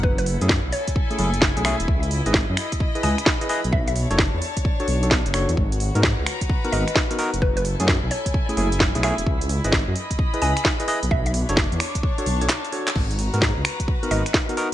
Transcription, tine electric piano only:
X:1
M:4/4
L:1/16
Q:"Swing 16ths" 1/4=130
K:G#phr
V:1 name="Tine electric piano"
z3 [A,CEG] z4 z [A,CEG] [A,CEG] z2 [A,CEG] [A,CEG] z | z3 [EGBd] z4 z [EGBd] [EGBd] z2 [EGBd] [EGBd] z | z3 [=DFAc] z4 z [DFAc] z [DFAc] z2 [DFAc] z | z3 [B,DF^A] z4 z [B,DFA] [B,DFA] z2 [B,DFA] [B,DFA] z |
z3 [A,CEG] z4 z [A,CEG] [A,CEG] z2 [A,CEG] [A,CEG] z | z3 [EGBd] z4 z [EGBd] [EGBd] z2 [EGBd] [EGBd] z | z3 [=DFAc] z4 z [DFAc] z [DFAc] z2 [DFAc] z | z3 [B,DF^A] z4 z [B,DFA] [B,DFA] z2 [B,DFA] [B,DFA] z |]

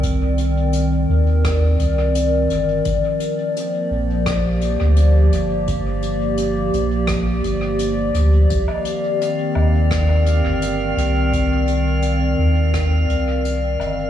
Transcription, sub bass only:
X:1
M:4/4
L:1/16
Q:"Swing 16ths" 1/4=85
K:Cm
V:1 name="Sub bass" clef=bass
C,,6 E,,4 C,,4 G,,,2 | G,,, z4 z B,,,4- B,,, D,,3 G,,,2- | G,,,6 B,,,4 G,,,4 D,,2 | C,, z4 z E,,4- E,, G,,,3 C,,2- |
C,,6 E,,4 C,,4 G,,,2 |]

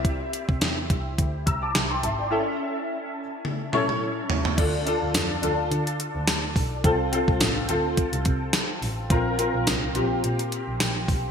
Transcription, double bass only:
X:1
M:4/4
L:1/16
Q:"Swing 16ths" 1/4=106
K:Dm
V:1 name="Double bass" clef=bass
C,,2 z C, E,,2 C,,2 D,,2 C,,2 C,,2 ^G,,,2 | z16 | D,,2 z D,, F,,2 D,,2 D,2 z D,, D,,2 =B,,,2 | C,,2 z C,, A,,,2 D,,2 z C,, C,2 z2 A,,,2 |
B,,,2 z B,,, C,,2 B,,,2 B,,2 z B,,, B,,,2 =B,,,2 |]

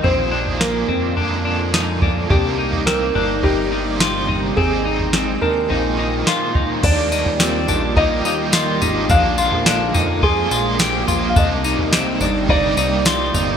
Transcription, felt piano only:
X:1
M:4/4
L:1/16
Q:1/4=106
K:Eb
V:1 name="Felt piano"
c4 B8 z4 | G4 B4 G8 | A6 B8 z2 | d8 e8 |
f8 A6 z3/2 f/2 | e8 d8 |]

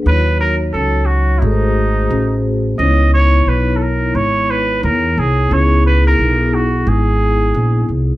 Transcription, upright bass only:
X:1
M:4/4
L:1/8
Q:"Swing 16ths" 1/4=88
K:C#m
V:1 name="Upright bass" clef=bass
D,,2 C,,2 G,,,2 A,,,2 | C,,2 B,,,2 G,,,2 E,, ^B,,, | C,,2 B,,,2 G,,,2 ^A,,, ^B,,, |]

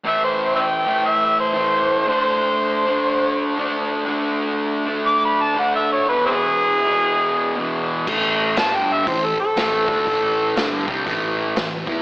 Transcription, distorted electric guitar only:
X:1
M:4/4
L:1/8
Q:"Swing" 1/4=120
K:D
V:1 name="Distorted electric guitar" clef=bass
[A,,E,A,]3 [A,,E,A,]3 [A,,E,A,]2 | [D,A,D]3 [D,A,D]3 [D,A,D]2 | [D,A,D]3 [D,A,D]3 [D,A,D]2 | [E,,B,,E,]3 [E,,B,,E,]3 [E,,B,,E,]2 |
[A,,E,A,]2 [G,,D,G,]2 [A,,E,] z [A,,E,A,] [D,A,D] | [A,,E,A,]2 [G,,D,G,] [=C,G,=C] [A,,E,A,]2 [A,,E,] [E,B,E] |]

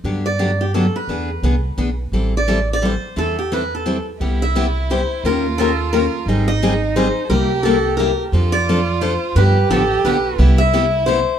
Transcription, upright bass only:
X:1
M:3/4
L:1/8
Q:"Swing" 1/4=174
K:Am
V:1 name="Upright bass" clef=bass
G,,6 | E,,2 C,,2 B,,,2 | A,,,6 | E,,6 |
[K:C] C,,6 | _E,,6 | _A,,,6 | C,,6 |
F,,6 | G,,2 A,,,2 B,,,2 | C,,6 |]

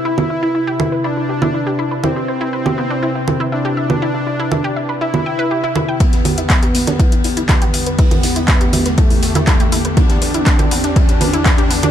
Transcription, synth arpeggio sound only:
X:1
M:4/4
L:1/16
Q:1/4=121
K:Em
V:1 name="Synth arpeggio sound"
E E E E E G e B E E G E E G E B | E G c E B G B, D E E E E E G e B | E E E E E G e B E E g B G E E g | E G B E B G B, D E E E E E G e B |
E E E E E G e B E E G E E G E B | E G B E B G B, D E G B E B G B, D |]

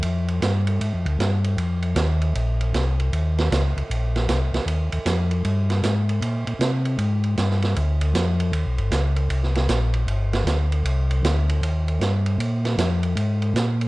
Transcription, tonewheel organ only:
X:1
M:4/4
L:1/8
Q:"Swing" 1/4=155
K:Bbmix
V:1 name="Tonewheel organ" clef=bass
F,,2 G,,2 (3A,, F,, D,, G,,2 | F,,2 E,,2 B,,,2 C,,2 | E,,2 _D,, D,, B,,,2 C,, C,, | E,, E,, F,,2 G,,2 A,,2 |
B,, B,, C,2 A,,2 G,,2 | D,,2 F,,2 (3^D,, =B,,, G,,, _D,,2 | C,,2 B,,,2 G,,,2 D,,2 | C,,2 D,,2 E,,2 G,,2 |
B,,2 F,,2 A,,2 B,,2 |]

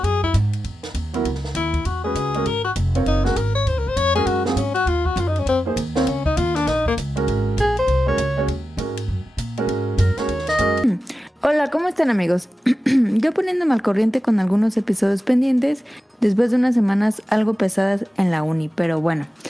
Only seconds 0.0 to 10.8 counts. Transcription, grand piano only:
X:1
M:4/4
L:1/8
Q:"Swing" 1/4=199
K:G#m
V:1 name="Grand piano"
z6 z [F,B,EA] | z4 z [G,CFB]2 [G,CFA] | z3 [^B,^EAc]2 [G,CFA] z2 | z3 [G,CFA]2 [F,^B,^EG] z2 |
z4 z [A,DG^B] z [^B,^EAc] | z6 z [G,CFA]- | [K:Abmix] [^G,^C^F^A]2 z3 [_A,D_GB] z [A,DGd] | z2 [A,DGB] z4 [A,DGB]- |
[A,DGB]2 z [A,DGB] z2 [A,DGB] z |]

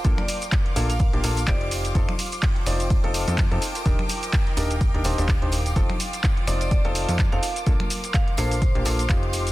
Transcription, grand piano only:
X:1
M:4/4
L:1/16
Q:"Swing 16ths" 1/4=126
K:Bb
V:1 name="Grand piano"
[B,DFA] z4 z [B,DFA] z2 [B,DFG] [B,DFA] z [CEFG]4 | [CEFA] z4 z [CEFd]3 [CEFA]2 [CEFA] z [CEFA] z2 | [DEGB] z4 z [DEGB] z2 [DEGB] [DEGc] [DEGc] z [DEGc] z2 | [CEFA] z4 z [CEFd]3 [CEFA]2 [CEFA] z [CEFA] z2 |
[B,DFA] z4 z [B,DFA] z2 [B,DFG] [B,DFA] z [CEFG]4 |]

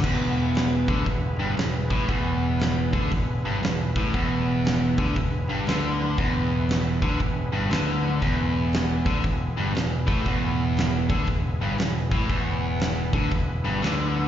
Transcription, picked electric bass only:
X:1
M:4/4
L:1/8
Q:"Swing" 1/4=118
K:Emix
V:1 name="Picked electric bass" clef=bass
E,,,3 D,, E,,, =G,,, E,,, A,,, | E,,,3 D,, E,,, =G,,, E,,, A,,, | E,,,3 D,, E,,, =G,,, D,,2 | E,,,3 D,, E,,, =G,,, D,,2 |
E,,,3 D,, E,,, =G,,, E,,, A,,, | E,,,3 D,, E,,, =G,,, E,,, A,,, | E,,,3 D,, E,,, =G,,, D,,2 |]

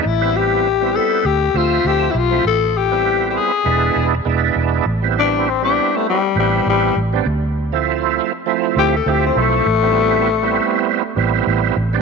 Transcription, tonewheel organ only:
X:1
M:4/4
L:1/16
Q:"Swing 16ths" 1/4=100
K:Am
V:1 name="Tonewheel organ"
z [G,B,CE]3 z [G,B,CE]3 z2 [F,A,Ce]4 z [F,A,CE] | z3 [G,B,CE]4 z [^G,B,DE]3 z [G,B,DE]4 | z [G,B,CE]3 z [G,B,CE]4 z [G,B,CE]4 z [G,B,CD] | z3 [F,A,CE]4 z [F,A,CE]3 z [F,A,CE]4 |
z [G,B,CE]3 z [G,B,CE]4 z [G,B,CE]4 z [G,B,CD] |]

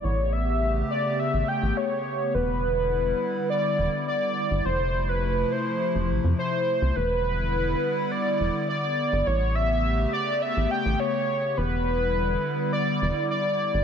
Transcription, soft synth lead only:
X:1
M:4/4
L:1/16
Q:1/4=104
K:Ephr
V:1 name="Soft synth lead"
^c2 e4 d2 e2 g2 c4 | B8 d4 d4 | c3 B3 c4 z2 c4 | B8 d4 d4 |
^c2 e4 d2 e2 g2 c4 | B8 d4 d4 |]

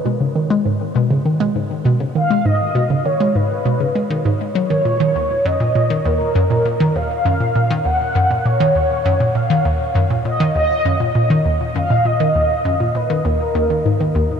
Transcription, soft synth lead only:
X:1
M:4/4
L:1/8
Q:1/4=100
K:D#m
V:1 name="Soft synth lead"
z6 z e | d2 c B3 z c- | c2 d2 A3 e- | e2 f2 c3 e- |
e z d d3 z e | d3 B A3 z |]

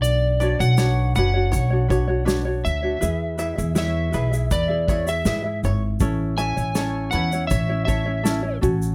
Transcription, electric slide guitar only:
X:1
M:4/4
L:1/16
Q:1/4=80
K:A
V:1 name="Electric slide guitar"
d3 f3 f6 z2 e2- | e4 e4 d3 e3 z2 | z2 g4 f2 e2 e4 z2 |]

